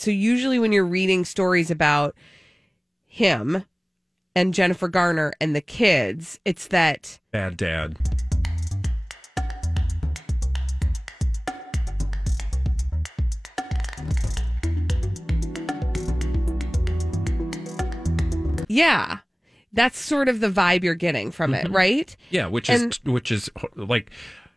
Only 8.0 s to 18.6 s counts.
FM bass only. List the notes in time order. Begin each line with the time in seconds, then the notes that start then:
Already playing: B1
8.32 E2
8.71 G2
9.63 E2
10.03 D2
10.42 C2
10.82 D#2
11.87 G1
12.53 C2
12.92 D#2
14.24 G1
14.37 A#1
14.63 E2
15.03 G2
16.08 B1
16.74 E2
17.13 G2
18.06 E2
18.45 D2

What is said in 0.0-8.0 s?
So usually when you're reading stories about him and Jennifer Garner and the kids, it's that, Bad dad.